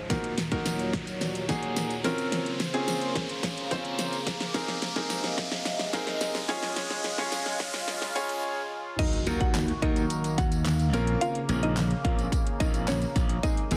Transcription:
Already playing: riser
0.10 analog synth pad D#2 A#2 F#3, grand piano A#3 D#4 F#4 A#4, kick, snare, closed hi-hat, tambourine
0.24 closed hi-hat
0.38 snare, closed hi-hat, tambourine
0.52 grand piano A#3 D#4 F#4 A#4, kick, closed hi-hat
0.66 snare, closed hi-hat, tambourine
0.79 closed hi-hat
0.93 kick, snare, closed hi-hat
1.07 closed hi-hat, tambourine
1.21 snare, closed hi-hat, tambourine
1.35 closed hi-hat, tambourine
1.49 grand piano A#3 D#4 F#4 G#4, kick, snare, closed hi-hat, tambourine
1.63 closed hi-hat
1.76 snare, closed hi-hat, tambourine
1.90 closed hi-hat, tambourine
2.04 analog synth pad C#3 A#3 C5, grand piano C4 C#4 F4 A#4, snare, closed hi-hat, tambourine
2.18 closed hi-hat, tambourine
2.32 snare, closed hi-hat, tambourine
2.46 closed hi-hat
2.60 snare, closed hi-hat, tambourine
2.74 grand piano C4 C#4 F4 G#4, closed hi-hat
2.88 snare, closed hi-hat, tambourine
3.01 closed hi-hat
3.15 kick, snare, closed hi-hat
3.29 closed hi-hat
3.43 kick, snare, closed hi-hat, tambourine
3.58 closed hi-hat
3.71 grand piano C4 C#4 F4 C5, kick, snare, closed hi-hat, tambourine
3.85 closed hi-hat
3.99 snare, closed hi-hat, tambourine
4.13 closed hi-hat, tambourine
4.27 kick, snare, closed hi-hat, tambourine
4.40 snare, closed hi-hat
4.54 analog synth pad C3 G#3, grand piano C4 D#4 G#4 A#4, kick, snare, closed hi-hat, tambourine
4.68 snare, closed hi-hat
4.82 snare, closed hi-hat, tambourine
4.96 grand piano C4 D#4 G#4 A#4, kick, snare, closed hi-hat
5.10 snare, closed hi-hat, tambourine
5.24 snare, closed hi-hat
5.38 kick, snare, closed hi-hat
5.52 snare, closed hi-hat
5.65 snare, closed hi-hat, tambourine
5.79 snare, closed hi-hat, tambourine
5.93 grand piano C4 D#4 G#4 A#4, kick, snare, closed hi-hat, tambourine
6.07 snare, closed hi-hat
6.21 snare, closed hi-hat, tambourine
6.35 snare, closed hi-hat, tambourine
6.48 analog synth pad C#3 F4, grand piano C#4 F4 G#4 C#5, snare, closed hi-hat, tambourine
6.63 snare, closed hi-hat
6.76 snare, closed hi-hat, tambourine
6.90 snare, closed hi-hat
7.04 snare, closed hi-hat, tambourine
7.18 grand piano C#4 F4 G#4 C#5, snare, closed hi-hat
7.32 snare, closed hi-hat, tambourine
7.46 snare, closed hi-hat
7.60 kick, snare, closed hi-hat
7.74 snare, closed hi-hat
7.88 snare, closed hi-hat, tambourine
8.02 snare, closed hi-hat
8.15 grand piano C#4 F4 G#4 C#5, closed hi-hat, tambourine
8.29 closed hi-hat
8.99 analog synth pad D#3 A#3 F#4, grand piano F#3 A#3 D#4 F#4 A#4, synth pluck D#4 D#5, kick, closed hi-hat, crash, tambourine, impact
9.13 closed hi-hat
9.27 slap bass D#2, grand piano F#3 A#3 D#4 F#4 A#4, closed hi-hat, tambourine
9.41 synth pluck F#4 F#5, kick, closed hi-hat
9.55 snare, clap, closed hi-hat, tambourine
9.68 closed hi-hat
9.82 slap bass D#2, grand piano F#3 A#3 D#4 F#4 A#4, synth pluck D#4 D#5, kick, closed hi-hat
9.96 closed hi-hat, tambourine
10.10 closed hi-hat, tambourine
10.24 closed hi-hat, tambourine
10.38 slap bass D#2, synth pluck F#4 F#5, kick, closed hi-hat, tambourine
10.52 closed hi-hat, tambourine
10.66 snare, clap, closed hi-hat, tambourine
10.79 closed hi-hat, tambourine
10.93 slap bass A#1, analog synth pad C#3, grand piano A#3 C4 C#4 F4 A#4, closed hi-hat, tambourine
11.07 closed hi-hat
11.21 synth pluck F4 F5, closed hi-hat, tambourine
11.35 closed hi-hat
11.49 slap bass A#1, grand piano A#3 C4 C#4 F4 A#4, closed hi-hat, tambourine
11.63 synth pluck D#4 D#5, closed hi-hat
11.77 snare, clap, closed hi-hat, tambourine
11.91 closed hi-hat
12.04 slap bass A#1, grand piano A#3 C4 C#4 F4 A#4, synth pluck F4 F5, kick, closed hi-hat
12.19 closed hi-hat, tambourine
12.32 kick, closed hi-hat, tambourine
12.47 closed hi-hat
12.60 slap bass A#1, grand piano A#3 C4 C#4 F4 A#4, synth pluck D#4 D#5, kick, closed hi-hat, tambourine
12.74 closed hi-hat, tambourine
12.88 synth pluck C#4 C#5, snare, clap, closed hi-hat, tambourine
13.02 closed hi-hat, tambourine
13.16 slap bass A#1, kick, closed hi-hat, tambourine
13.29 closed hi-hat
13.43 analog synth pad C3 G#3, grand piano G#3 A#3 C4 D#4 G#4, synth pluck D#4 D#5, kick, closed hi-hat, tambourine
13.57 closed hi-hat
13.71 slap bass G#1, grand piano G#3 A#3 C4 D#4 G#4, closed hi-hat, tambourine

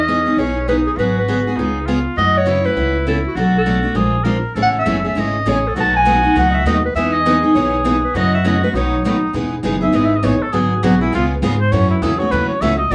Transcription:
Already playing: upright bass E2, oboe C#4, clarinet D#5
0.08 steel-string acoustic guitar E3 B3 D#4 G#4
0.26 steel-string acoustic guitar B3 D#4 G#4
0.37 upright bass B1, steel-string acoustic guitar E3 B3 D#4 G#4, clarinet C#5
0.68 steel-string acoustic guitar E3 B3 D#4 G#4, oboe D#4, clarinet B4
0.87 clarinet G#4
0.97 upright bass G#1, steel-string acoustic guitar D3 F#3 B3 F#4 G#4, oboe F#4, clarinet B4
1.19 clarinet B4
1.28 steel-string acoustic guitar D3 F#3 B3 F#4 G#4
1.47 steel-string acoustic guitar B3 F#4 G#4
1.57 upright bass C#2, steel-string acoustic guitar C#3 G#3 B3 F4 G#4, oboe D#4
1.86 steel-string acoustic guitar C#3 G#3 B3 F4 G#4, oboe F4
2.17 upright bass F#2, steel-string acoustic guitar C#3 E3 A3 C#4 F#4, oboe F#4, clarinet D#5
2.38 clarinet C#5
2.46 steel-string acoustic guitar C#3 E3 A3 C#4 F#4, oboe E4
2.64 steel-string acoustic guitar A3 C#4 F#4, clarinet B4
2.76 upright bass C#2, steel-string acoustic guitar C#3 E3 A3 C#4 F#4
3.07 steel-string acoustic guitar C#3 E3 A3 C#4 F#4, clarinet A4
3.27 clarinet F#4
3.35 upright bass B1, steel-string acoustic guitar B2 F#3 A3 D4 F#4, oboe F#4
3.39 clarinet A4
3.58 clarinet A4
3.66 steel-string acoustic guitar B2 F#3 A3 D4 F#4
3.83 steel-string acoustic guitar A3 D4 F#4
3.94 upright bass A#1, steel-string acoustic guitar F3 G#3 D4 F4 A#4, oboe G#4
4.24 steel-string acoustic guitar F3 G#3 D4 F4 A#4, oboe A#4
4.55 upright bass A1, steel-string acoustic guitar C#3 E3 G#3 A3 C#4 E4 G#4 A4, oboe A4
4.63 clarinet F#5
4.79 clarinet E5
4.85 upright bass F#1, steel-string acoustic guitar C#3 E3 G#3 A3 C#4 E4 G#4 A4
5.04 steel-string acoustic guitar A3 C#4 G#4, clarinet E5
5.15 upright bass G#1, steel-string acoustic guitar C#3 E3 G#3 A3 C#4 E4 G#4 A4
5.20 clarinet D#5
5.46 upright bass A1, steel-string acoustic guitar C#3 E3 G#3 A3 C#4 E4 G#4 A4, oboe G#4, clarinet C#5
5.68 clarinet A4
5.75 upright bass B1, steel-string acoustic guitar B2 D#3 F#3 A3 B3 D#4 F#4 A4, oboe F#4
5.80 clarinet A5
5.96 clarinet G#5
6.05 steel-string acoustic guitar B2 D#3 F#3 A3 B3 D#4 F#4 A4
6.23 steel-string acoustic guitar A3 D#4 F#4
6.35 upright bass C#2, steel-string acoustic guitar B2 D#3 F#3 A3 B3 D#4 F#4 A4, clarinet F#5
6.51 clarinet D#5 E5
6.64 upright bass D#2, steel-string acoustic guitar B2 D#3 F#3 A3 B3 D#4 F#4 A4, clarinet D#5
6.85 clarinet B4
6.95 upright bass E2, steel-string acoustic guitar E3 G#3 B3 D#4 G#4, oboe G#4, clarinet E5
7.13 clarinet D#5
7.26 steel-string acoustic guitar E3 G#3 B3 D#4 G#4
7.42 steel-string acoustic guitar B3 D#4 G#4
7.55 upright bass B1, steel-string acoustic guitar E3 G#3 B3 D#4 G#4, clarinet C#5
7.85 steel-string acoustic guitar E3 G#3 B3 D#4 G#4
8.04 clarinet B4
8.14 upright bass F#2, steel-string acoustic guitar C#3 E3 F#3 A3 C#4 E4 F#4 A4, oboe F#4, clarinet D#5
8.34 clarinet E5
8.44 steel-string acoustic guitar C#3 E3 F#3 A3 C#4 E4 F#4 A4, clarinet D#5
8.63 steel-string acoustic guitar A3 C#4 F#4, clarinet B4
8.73 upright bass B1, steel-string acoustic guitar B2 D#3 F#3 A3 B3 D#4 F#4 A4, oboe D#4, clarinet C#5
9.05 steel-string acoustic guitar B2 D#3 F#3 A3 B3 D#4 F#4 A4, oboe D#4
9.33 upright bass E1, steel-string acoustic guitar E3 G#3 B3 D#4 G#4
9.63 upright bass F#1, steel-string acoustic guitar E3 G#3 B3 D#4 G#4
9.81 steel-string acoustic guitar B3 D#4 G#4, oboe E5
9.93 upright bass G#1, steel-string acoustic guitar E3 G#3 B3 D#4 G#4, oboe D#5
10.05 oboe E5
10.15 oboe D#5
10.23 upright bass A1, steel-string acoustic guitar E3 G#3 B3 D#4 G#4, oboe C#5
10.41 oboe A4, muted upright bass stroke
10.53 upright bass G#1, steel-string acoustic guitar D3 F#3 B3 F#4 G#4, oboe G#4
10.83 upright bass B1, steel-string acoustic guitar D3 F#3 B3 F#4 G#4, oboe F#4
11.01 steel-string acoustic guitar B3 F#4 G#4, oboe E4
11.13 upright bass C#2, steel-string acoustic guitar C#3 G#3 B3 F4 G#4, oboe F4
11.42 upright bass G#2, steel-string acoustic guitar C#3 G#3 B3 F4 G#4
11.61 oboe C5
11.72 upright bass F#2, steel-string acoustic guitar C#3 E3 F#3 A3 C#4 E4 F#4 A4, oboe C#5
11.90 oboe E4
12.02 upright bass E2, steel-string acoustic guitar C#3 E3 F#3 A3 C#4 E4 F#4 A4, oboe G#4
12.19 steel-string acoustic guitar A3 C#4 F#4, oboe C#5
12.31 upright bass D#2, steel-string acoustic guitar C#3 E3 F#3 A3 C#4 E4 F#4 A4, oboe B4
12.48 oboe C#5, muted upright bass stroke
12.61 upright bass C#2, steel-string acoustic guitar C#3 E3 F#3 A3 C#4 E4 F#4 A4, oboe E5
12.78 oboe D#5
12.91 upright bass B1, steel-string acoustic guitar B2 F#3 A3 D4 F#4, oboe D5

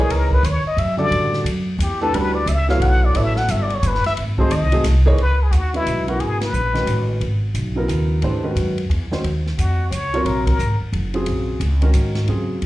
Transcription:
Already playing: grand piano E3 A#3 D#4
0.00 muted trumpet G#4, grand piano G#4 C#5
0.09 upright bass C#2, muted trumpet A#4, ride
0.31 muted trumpet B4, kick
0.43 upright bass D#2, muted trumpet C#5, hi-hat pedal, ride
0.65 muted trumpet D#5, muted upright bass stroke
0.77 upright bass F#2, muted trumpet E5, ride
0.97 grand piano C#3 D3 G3 F#4 A4, muted trumpet D5
1.10 upright bass A2, ride
1.33 snare
1.44 upright bass F#2, hi-hat pedal, ride
1.78 upright bass E2, hi-hat pedal, ride
1.83 muted trumpet G4
2.01 grand piano E3 A3 D4 G4 B4, muted trumpet A4
2.13 upright bass D2, grand piano G3 C#4 F#4 B4 D5, muted trumpet B4, ride
2.35 muted trumpet D5
2.46 upright bass C#2, muted trumpet E5, hi-hat pedal, ride
2.69 grand piano F#3 B3 E4 A4 C#5, muted trumpet F5, snare
2.80 upright bass B1, muted trumpet F#5, ride
3.05 muted trumpet D5
3.14 upright bass A1, grand piano F#3 B3 E4 A4 C#5, muted trumpet E5, ride
3.36 muted trumpet F#5, snare
3.48 upright bass G1, muted trumpet E5, hi-hat pedal, ride
3.62 muted trumpet D5
3.70 ride
3.75 muted trumpet C#5
3.83 upright bass F#1, hi-hat pedal, ride
3.87 muted trumpet B4
3.95 snare
4.04 muted trumpet E5, muted upright bass stroke, snare, ride
4.17 upright bass G#1, ride
4.38 grand piano F#3 A3 C4 D#4 G#4, muted trumpet C5, kick
4.50 upright bass D#2, muted trumpet D#5, hi-hat pedal, ride
4.62 upright bass C2
4.72 upright bass G#1, grand piano F#3 A3 C4 D#4 G#4, ride
4.84 upright bass C2, snare, hi-hat pedal, ride
5.06 grand piano E3 A#3 D#4 G#4 C#5, kick
5.18 upright bass C#2, muted trumpet B4, ride
5.43 muted trumpet G#4
5.51 upright bass D#2, muted trumpet F#4, hi-hat pedal, ride
5.74 grand piano E3 G#3 C#4 F#4 B4, muted trumpet E4, ride
5.87 upright bass B1, hi-hat pedal, ride
6.07 grand piano C#3 F#3 B3 E4 A#4, muted trumpet F#4, ride
6.20 upright bass G#1, muted trumpet G#4, ride
6.41 muted trumpet B4, snare, ride
6.53 upright bass A#1, hi-hat pedal
6.74 grand piano D#3 G#3 C#4 F#4 B4, snare, ride
6.86 upright bass A1, hi-hat pedal, ride
7.20 upright bass G#1, ride
7.54 upright bass B1, hi-hat pedal, ride
7.75 grand piano C#3 F#3 B3 E4 A#4
7.88 upright bass D#2, hi-hat pedal, ride
8.22 upright bass G#2, grand piano E3 A3 D4 G4 C5, ride
8.43 grand piano D#3 G#3 C#4 F#4 B4
8.55 upright bass F#2, hi-hat pedal, ride
8.78 ride
8.89 upright bass E2, ride
9.11 grand piano D#3 G#3 C#4 F#4 C5, muted upright bass stroke, snare
9.24 upright bass D#2, ride
9.46 snare
9.58 upright bass F2, muted trumpet F#4, hi-hat pedal, ride
9.91 upright bass C#2, muted trumpet C#5, hi-hat pedal, ride
10.14 grand piano C3 F#3 F4 A#4 C#5, ride
10.25 upright bass A#1, muted trumpet A#4, ride
10.47 muted trumpet A#4, kick, ride
10.59 upright bass G#1, hi-hat pedal
10.81 muted upright bass stroke
10.92 upright bass F#1, ride
11.14 grand piano C#3 F#3 C4 F4 G#4, ride
11.26 upright bass A#1, ride
11.60 upright bass C#2, hi-hat pedal, ride
11.81 grand piano D#3 G#3 C#4 F#4 A#4, ride
11.94 upright bass G#2, hi-hat pedal, ride
12.15 snare, ride
12.28 upright bass F#2, grand piano C#3 F#3 C4 F4 G#4, ride
12.62 upright bass F2, ride

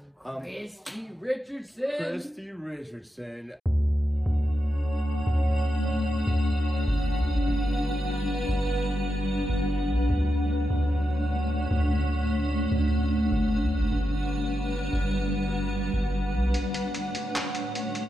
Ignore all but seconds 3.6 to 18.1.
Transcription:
3.66 808-style bass D2, ambient pad A3 D4 C#5 F#5
4.26 808-style bass D2
5.27 808-style bass D2
6.27 808-style bass D2
6.88 808-style bass G1, ambient pad G3 B4
7.18 808-style bass D2
7.33 808-style bass G1
7.48 808-style bass G1
8.49 808-style bass G1
9.50 808-style bass G1
9.90 808-style bass B1
10.10 808-style bass D2, ambient pad A3 D4 C#5
10.70 808-style bass D2
11.71 808-style bass D2
12.72 808-style bass D2
13.32 808-style bass G1, ambient pad G3 B4 F#5
13.62 808-style bass D2
13.77 808-style bass G1
13.93 808-style bass G1
14.93 808-style bass G1
15.94 808-style bass G1
16.34 808-style bass B1
16.54 ambient pad A3 D4 C#5, closed hi-hat
16.74 closed hi-hat
16.94 closed hi-hat
17.15 closed hi-hat
17.35 clap, closed hi-hat
17.55 closed hi-hat
17.75 closed hi-hat
17.95 closed hi-hat

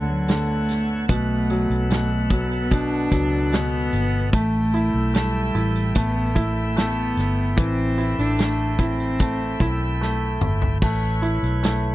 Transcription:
Already playing: fingered electric bass D2, grand piano D3, cello A3, tonewheel organ B3 A4 C#5 F#5
0.09 cello F#3
0.28 grand piano D3, cello A3, snare, closed hi-hat
0.69 snare, closed hi-hat
1.08 fingered electric bass B1, grand piano B2, cello A3, tonewheel organ B4 F#5, kick, closed hi-hat
1.50 grand piano F#3, closed hi-hat
1.70 fingered electric bass B1, closed hi-hat
1.90 grand piano B2, cello A3, snare, closed hi-hat
2.30 grand piano F#3, cello B3, kick, closed hi-hat
2.51 closed hi-hat
2.70 grand piano B2, cello D4, kick, closed hi-hat
3.12 fingered electric bass C#2, grand piano F#3, kick, closed hi-hat
3.52 grand piano B2, cello B3, snare, closed hi-hat
3.93 fingered electric bass G1, closed hi-hat
4.33 fingered electric bass A1, grand piano A3, cello A3, tonewheel organ E4 E5 G5, kick, closed hi-hat
4.74 grand piano E4, closed hi-hat
4.94 fingered electric bass B1
5.14 cello G3, grand piano A3, snare, closed hi-hat
5.55 fingered electric bass A1, grand piano E4, closed hi-hat
5.75 closed hi-hat
5.95 fingered electric bass A1, grand piano A3, cello B3, kick, closed hi-hat
6.35 cello A3, grand piano E4, kick, closed hi-hat
6.77 grand piano A3, cello B3, snare, closed hi-hat
7.17 fingered electric bass G1, snare, closed hi-hat
7.57 fingered electric bass A1, grand piano E3, cello C4, kick, closed hi-hat
7.98 grand piano E4, closed hi-hat
8.18 fingered electric bass A1, cello D4, closed hi-hat
8.39 grand piano A3, snare, closed hi-hat
8.79 cello C4, grand piano E4, kick, closed hi-hat
9.00 closed hi-hat
9.19 grand piano A3, kick, closed hi-hat
9.60 fingered electric bass B1, grand piano E4, kick, closed hi-hat
10.01 grand piano A3, snare
10.41 fingered electric bass G1, mid tom
10.62 floor tom
10.82 fingered electric bass A1, grand piano A3, tonewheel organ A3 E4 B4 C#5, kick, crash
11.22 grand piano E4, closed hi-hat
11.43 fingered electric bass B1, closed hi-hat
11.63 grand piano A3, snare, closed hi-hat

